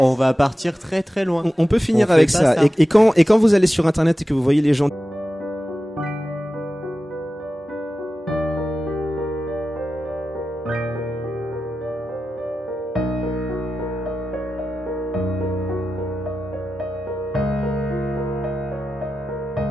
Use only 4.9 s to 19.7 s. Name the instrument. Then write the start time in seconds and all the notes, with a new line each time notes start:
grand piano
Already playing: G2 D4 F#4 B4 D5 F#5
5.12 D5
5.40 D4 B4
5.68 F#4
5.96 D3 F#5 D6 F#6
6.03 B6 D7
6.25 D5
6.53 D4 B4
6.83 F#4
7.10 B4
7.40 D5
7.68 D4 B4
7.99 F#4
8.27 D#2 D5
8.57 A#4
8.86 G4
9.18 A#4
9.47 D5
9.76 C5
10.05 D5
10.35 A#4
10.65 A#2 D5 D#6 G6
10.72 A#6 D7
10.95 A#4
11.24 G4
11.53 A#4
11.81 D5
12.09 C5
12.37 D5
12.68 A#4
12.95 B1 D#5
13.23 A#4
13.49 F#4
13.79 A#4
14.06 D#5
14.33 C#5
14.58 D#5
14.86 A#4
15.14 F#2 D#5
15.41 A#4
15.69 F#4
15.98 A#4
16.26 D#5
16.53 C#5
16.80 D#5
17.07 A#4
17.34 C#2 D#5
17.63 A#4
17.90 F4
18.17 A#4
18.44 D#5
18.72 C#5
19.01 D#5
19.29 A#4
19.56 C#2 D#5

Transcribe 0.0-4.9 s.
On va partir très très loin. On, on peut finir On avec ça. ça. Et, et quand et quand vous allez sur internet et que vous voyez les gens